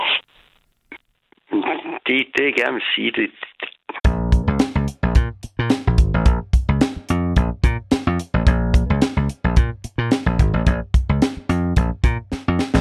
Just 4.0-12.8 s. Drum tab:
HH |x-x-x-x-x-x-x-x-|x-x-x-x-x-x-x-x-|x-x-x-x-x-x-x-x-|x-x-x-x-x-x-----|
SD |----o-------o---|----o-------o---|----o-------o---|----o-------o-oo|
BD |o-o-----o-----o-|o-o-----o-o-----|o-o-----o-----o-|o-o-----o-o-----|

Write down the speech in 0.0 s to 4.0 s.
det, det jeg gerne vil sige, det,